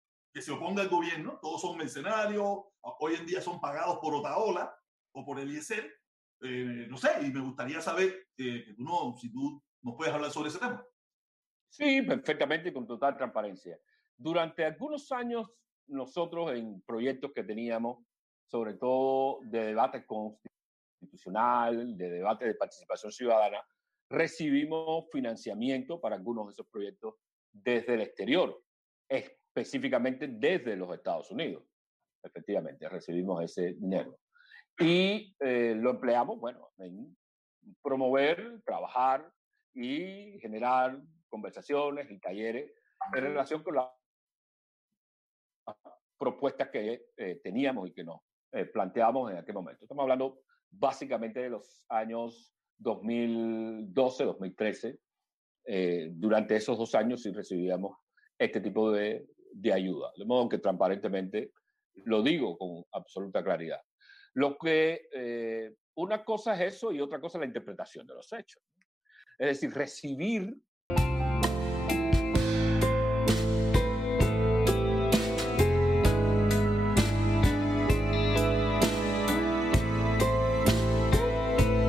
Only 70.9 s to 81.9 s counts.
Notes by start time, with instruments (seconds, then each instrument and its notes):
Already playing: clean electric guitar A2 F3 A3 F4, upright piano A3 C4 F4 A4 C5, nylon-string guitar C4
70.96 fingered electric bass C2, clean electric guitar C4, upright piano A5, kick, closed hi-hat
71.20 upright piano G5
71.41 upright piano F3 A3 C4 A4 F5, cross-stick, closed hi-hat
71.88 clean electric guitar C4, nylon-string guitar E4, upright piano E5, closed hi-hat
72.13 kick
72.33 fingered electric bass A1, upright piano A2 E3 A3 C4 E4 C5, clean electric guitar A2, ambient pad A3 E5 B5, kick, crash
72.81 clean electric guitar C4, nylon-string guitar C5, closed hi-hat
73.25 fingered electric bass A1, upright piano A3 C4 E4 A4, snare, closed hi-hat
73.74 clean electric guitar C4, nylon-string guitar B4, kick, closed hi-hat
74.18 fingered electric bass A1, upright piano A3 C4 E4 B4, clean electric guitar B3, nylon-string guitar A4, kick, closed hi-hat
74.65 upright piano A3 C4 E4 B4, clean electric guitar E4, nylon-string guitar G4, closed hi-hat
75.11 upright piano A3 C4 E4 B4, clean electric guitar B3, snare, closed hi-hat
75.37 snare
75.58 fingered electric bass F1, clean electric guitar C4, nylon-string guitar G#4, closed hi-hat
76.03 fingered electric bass G#1, upright piano G#2 G#3 D4 E4 B4, clean electric guitar G#3, ambient pad G#4 D5, kick, closed hi-hat
76.51 clean electric guitar B3, closed hi-hat
76.95 fingered electric bass G#1, upright piano G#3 D4 E4 G#4, clean electric guitar D4, nylon-string guitar E4, snare, closed hi-hat
77.43 clean electric guitar B3, nylon-string guitar D4, kick, closed hi-hat
77.87 fingered electric bass G#1, upright piano G#3 D4 E4 G#4, clean electric guitar C4, kick, closed hi-hat
78.13 clean electric guitar D4
78.34 upright piano G#3 D4 E4 B4, clean electric guitar E4, closed hi-hat
78.80 upright piano G#3 D4 E4 B4, clean electric guitar D4, snare, closed hi-hat
79.28 fingered electric bass B1, clean electric guitar B3, nylon-string guitar E4, closed hi-hat
79.72 fingered electric bass A1, upright piano A2 E3 A3 C4 E4 C5, clean electric guitar A2, ambient pad A4, kick, closed hi-hat
80.20 clean electric guitar C4, nylon-string guitar C5, closed hi-hat
80.65 fingered electric bass A1, upright piano A3 C4 E4 G4, snare, closed hi-hat
81.12 clean electric guitar C4, nylon-string guitar B4, kick, closed hi-hat
81.58 fingered electric bass A1, upright piano A3 C4 E4 B4, clean electric guitar B3, kick, closed hi-hat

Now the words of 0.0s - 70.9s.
que se oponga al gobierno. Todos son mercenarios. Hoy en día son pagados por Otaola o por el IESER. Eh, no sé, y me gustaría saber eh, que tú no, si tú nos puedes hablar sobre ese tema. Sí, perfectamente, con total transparencia. Durante algunos años, nosotros en proyectos que teníamos, sobre todo de debate constitucional, de debate de participación ciudadana, recibimos financiamiento para algunos de esos proyectos desde el exterior, específicamente desde los Estados Unidos. Efectivamente, recibimos ese dinero. Y eh, lo empleamos, bueno, en promover, trabajar y generar conversaciones y talleres en relación con las propuestas que eh, teníamos y que nos eh, planteamos en aquel momento. Estamos hablando básicamente de los años 2012, 2013. Eh, durante esos dos años sí recibíamos este tipo de, de, ayuda. De modo que transparentemente lo digo con absoluta claridad. Lo que eh, una cosa es eso y otra cosa es la interpretación de los hechos. Es decir, recibir